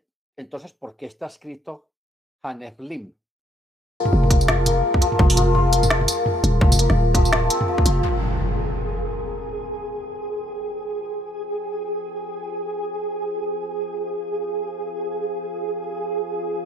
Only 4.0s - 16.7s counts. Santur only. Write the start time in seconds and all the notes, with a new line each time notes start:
Already playing: F3 G3 A#3 C4 F4
4.48 F3
4.66 A#3
5.01 F3
5.19 F3
5.37 F3
5.55 F4
6.61 F3
6.79 A#3
7.14 F3
7.32 F3
7.50 C4
7.68 F3
7.86 F3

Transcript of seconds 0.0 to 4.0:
entonces, por qué está escrito Haneflim?